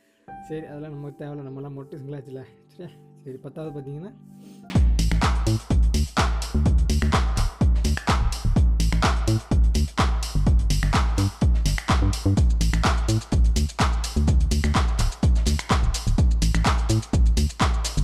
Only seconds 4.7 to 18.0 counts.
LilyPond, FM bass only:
\new Staff \with { instrumentName = "FM bass" } { \clef bass \time 4/4 \key d \major \tempo 4 = 126 r8 a,,16 a,,16 r8 a,16 r16 a,,16 r16 d,16 r4 d,16~ | d,8 d,16 d,16 r8 d,,16 r8. d,16 r8 d,,16 r16 d,,16 | r8 a,,16 a,,16 r8 a,16 r16 a,,16 r16 d,16 r4 g,,16~ | g,,8 g,,16 g,,16 r8 g,16 r8. g,,16 r8 g,16 r16 g,16 |
r8 a,,16 a,,16 r8 a,16 r16 a,,16 r16 d,16 r4 d,16~ | d,8 d,16 d,16 r8 d,,16 r8. d,16 r8 d,,16 r16 d,,16 | r8 a,,16 a,,16 r8 a,16 r16 a,,16 r16 d,16 r4 g,,16 | }